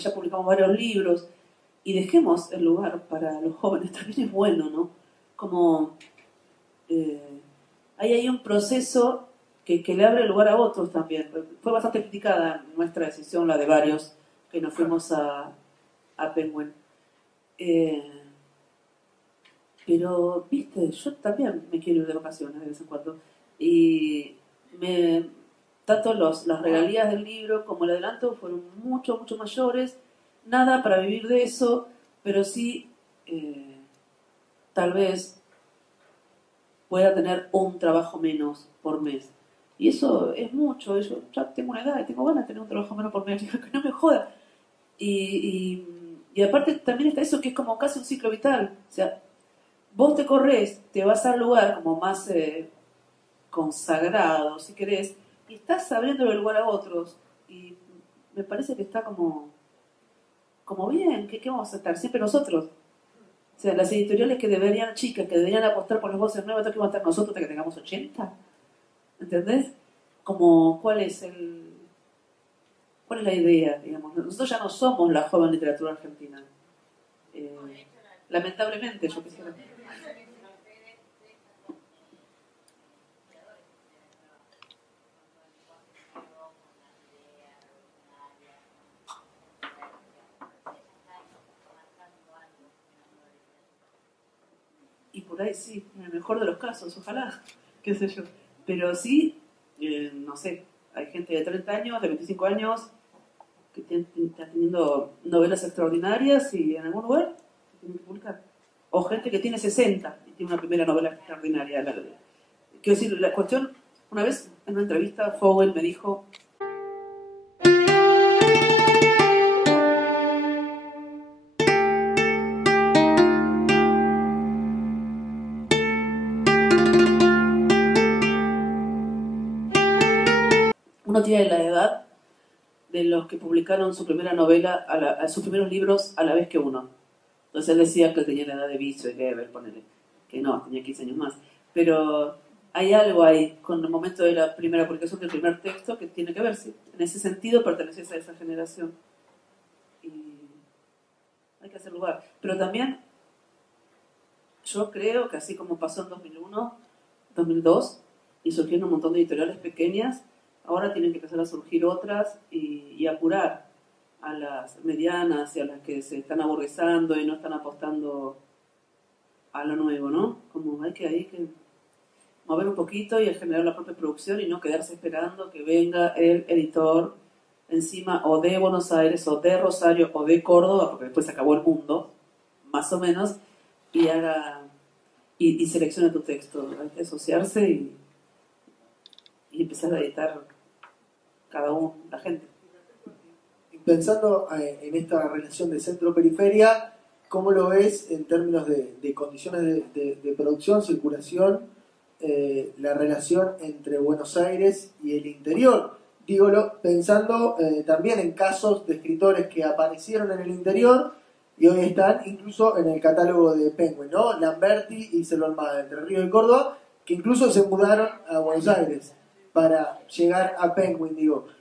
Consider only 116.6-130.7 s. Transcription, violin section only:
117.63 F4
117.89 G4
118.39 A4
119.13 G4
119.64 D4
129.72 G4
129.98 A4
130.24 A#4
130.42 A#4
130.48 A4

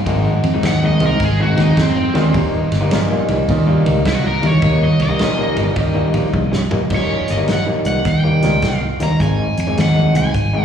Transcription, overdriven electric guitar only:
0.67 F#5
0.86 D#5
1.06 A#4
1.24 G#4
1.43 F#4
1.62 D#4
1.82 C4
4.08 F#4
4.26 A#4
4.46 C#5
4.84 D#5
5.03 D#5
6.96 C#5
7.31 D#5
7.53 F#5
7.88 F#5
8.08 G5
8.77 F5
9.03 A#5
9.22 G#5
9.60 G#5
9.81 F#5
10.17 G#5
10.62 F#5

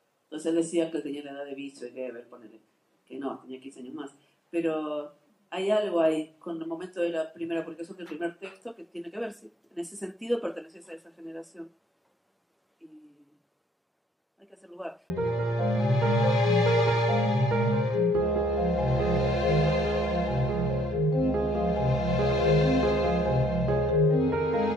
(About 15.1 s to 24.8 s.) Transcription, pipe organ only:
15.59 G#3
15.81 C3
16.02 G#3
16.44 F3
17.08 G#3
17.29 C3
17.51 G#3
17.94 F3
18.58 F3
18.79 C3
18.99 F3
19.43 D#3
20.07 F3
20.28 C3
20.49 F3
20.92 D#3
21.13 C4
21.56 F3
21.77 C3
21.99 F3
22.41 D#3
22.62 C4
23.05 F3
23.26 C3
23.47 F3
23.90 D#3
24.11 C4
24.54 G#3

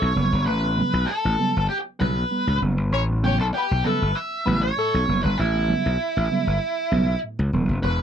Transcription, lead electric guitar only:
Already playing: C#5
0.46 B4
1.06 A4
1.69 G4
2.00 B4
3.24 G4
3.40 A4
3.54 G4
3.84 B4
4.15 E5
4.62 C#5
5.23 B4
5.38 E4
7.83 B4

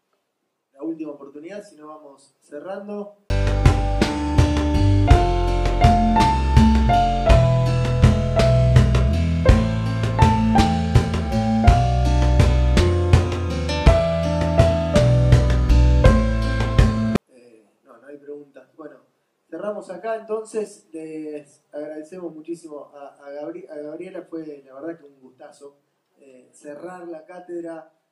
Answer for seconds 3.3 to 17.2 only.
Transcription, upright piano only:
Already playing: G5
5.08 F5
5.81 F5
6.16 A5
6.89 F5
7.26 E5
8.36 E5
9.45 C5
10.19 A5
10.55 G5
11.64 F5
13.88 E5
14.58 E5
14.94 D5
16.04 C5

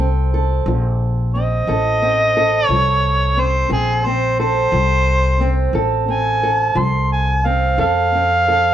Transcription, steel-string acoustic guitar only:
Already playing: F2 A4
0.00 C4
0.34 A4
0.68 F3
1.35 C4
1.68 F2 A4
2.02 C4
2.37 A4
2.70 F3
3.37 C4
3.70 F2 C4
4.06 C4
4.40 A4
4.73 F3
5.40 C4
5.74 F2 A4
6.08 C4
6.43 A4
6.75 F3
7.45 C4
7.78 F2 A4
8.14 C4
8.48 A4

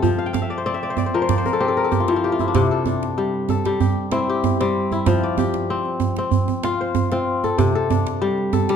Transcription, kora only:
Already playing: C4 D4 A4
0.02 F3
0.19 F5
0.26 G5
0.33 F5
0.42 E5
0.50 D5
0.58 C5
0.66 C4 D5
0.74 E5
0.83 D5
0.90 C5
0.98 D5
1.06 C5
1.14 F3 A#4
1.22 C5
1.30 D5
1.38 C5
1.46 A#4
1.53 A4
1.60 C4 G4
1.68 A4
1.77 A#4
1.84 A4
1.91 G4
2.00 F4
2.08 F3 E4
2.16 F4
2.24 G4
2.32 F4
2.40 E4
2.48 D4
2.55 C3
2.71 A4
2.87 D4
3.18 G3
3.50 A4
3.66 G3
3.81 G4
4.12 C4 E4
4.30 G4
4.61 G3 C4
4.92 E4
5.07 F3
5.23 D5
5.39 G4
5.70 C4
6.18 C4
6.64 F4
6.81 C5
7.12 C4 F4
7.44 A4
7.58 C3
7.75 A4
7.90 D4
8.22 G3
8.53 A4
8.70 G3

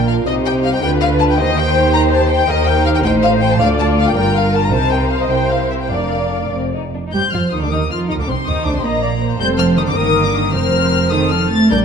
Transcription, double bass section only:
Already playing: A#1
0.26 C2
0.82 D2
1.39 D#2
2.49 D#2
3.05 A1
3.61 D2
4.17 G1
4.73 C2
5.31 C2
5.91 F1
6.53 F1
7.14 G2
7.33 F2
7.53 D#2
7.62 D2
7.72 D#2
7.90 F2
8.10 D#2
8.19 D2
8.28 C2
8.47 D#2
8.65 D2
8.74 C2
8.84 A#1
9.39 F1
9.96 G1
10.54 F1
11.71 A#1

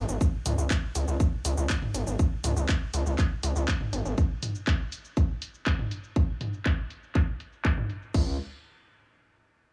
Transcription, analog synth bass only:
0.09 G#1
0.46 C#2
0.58 C#2
0.95 C#2
1.08 C#2
1.45 C#2
1.57 C#2
1.94 G#1
2.07 G#1
2.44 C#2
2.56 C#2
2.94 C#2
3.06 C#2
3.43 C#2
3.56 C#2
3.93 G#1
4.05 G#1
8.14 C#2

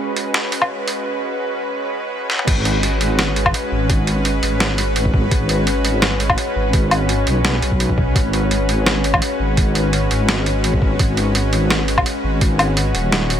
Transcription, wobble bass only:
2.47 G#1
3.72 G#1
4.43 G#1
5.14 G#1
5.31 G#1
6.56 G#1
7.27 B1
7.62 B1
8.15 G#1
9.40 G#1
10.11 G#1
10.82 G#1
10.99 G#1
12.24 G#1
12.95 D#1

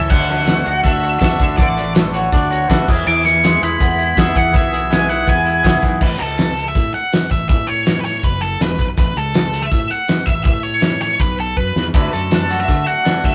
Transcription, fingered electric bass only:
0.11 D2
0.67 D2
0.85 D2
1.22 D2
1.40 D2
1.58 A1
2.33 D2
2.70 D2
2.88 E2
3.07 E2
3.62 E2
3.81 E2
4.17 E2
4.36 E2
4.54 B1
5.27 E2
5.65 C#2
5.83 B1
6.01 A1
6.21 C#2
6.75 A2
7.31 A1
7.49 A2
8.23 F#1
8.61 E1
8.79 B1
8.98 A1
9.16 C#2
9.72 A2
10.27 A1
10.45 A2
11.20 B1
11.57 F#2
11.76 E2
11.94 D2
12.13 F#2
12.69 D3
13.24 D2

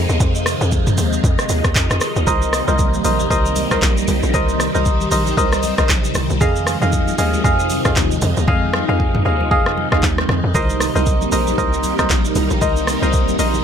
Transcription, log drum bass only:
0.09 D#2
0.20 F2
0.61 F2
0.98 D#2
1.24 F2
1.50 D#2
1.65 D#2
1.76 F2
1.90 F2
2.16 D#2
2.27 C2
2.68 C2
3.05 A#1
3.31 C2
3.72 C2
3.82 A#1
4.08 C2
4.23 A#1
4.34 C2
4.75 C2
5.12 A#1
5.37 C2
5.79 A#1
5.89 A#1
6.15 C2
6.30 C2
6.41 F2
6.82 F2
7.19 D#2
7.44 F2
7.85 F2
7.96 D#2
8.22 F2
8.37 D#2
8.48 F2
8.89 F2
9.26 D#2
9.51 F2
9.92 D#2
10.03 D#2
10.29 F2
10.44 F2
10.55 C2
10.96 C2
11.32 A#1
11.58 C2
11.99 C2
12.10 A#1
12.36 C2
12.51 A#1
12.62 C2
13.02 C2
13.39 A#1

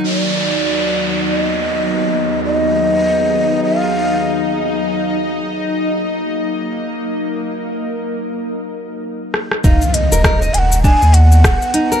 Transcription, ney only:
0.05 C#5
0.18 D5
1.24 D#5
2.45 D#5
3.64 F5
9.65 F5
9.94 D#5
10.54 G#5
10.58 F#5
10.83 G#5
11.14 F#5

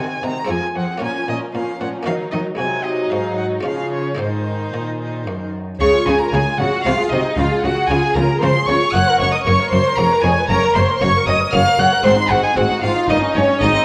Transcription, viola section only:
Already playing: D#3
0.23 D#3
0.49 F3
0.74 F3
1.00 F3
1.26 F3
1.52 F3
1.79 F3
2.04 F#3
2.32 F#3
2.57 F#3
3.65 F3
4.19 D#3
5.80 G#4
5.93 F4
6.07 G#4
6.20 F4
6.34 G#4
6.47 F4
6.60 G#4
6.73 F4
6.86 F#4
6.99 G#4
7.12 F#4
7.25 G#4
7.38 F4
7.51 G#4
7.64 F4
7.77 G#4
7.89 F4
8.03 G#4
8.16 F4
8.29 G#4
8.43 F4
8.56 G#4
8.70 F4
8.82 G#4
8.95 C#5
9.08 A#4
9.21 C#5
9.34 A#4
9.47 C#5
9.59 A#4
9.73 C#5
9.86 A#4
9.99 C#5
10.11 B4
10.25 C#5
10.38 B4
10.51 C#5
10.63 A#4
10.76 C#5
10.90 A#4
11.02 C#5
11.16 A#4
11.28 C#5
11.41 A#4
11.55 C#5
11.66 A#4
11.79 C#5
11.92 A#4
12.04 C4
12.18 D#4
12.30 C4
12.42 D#4
12.55 C4
12.69 D#4
12.82 C4
12.95 D#4
13.08 D#4
13.21 C#4
13.34 D#4
13.47 C#4
13.61 D#4
13.74 C4

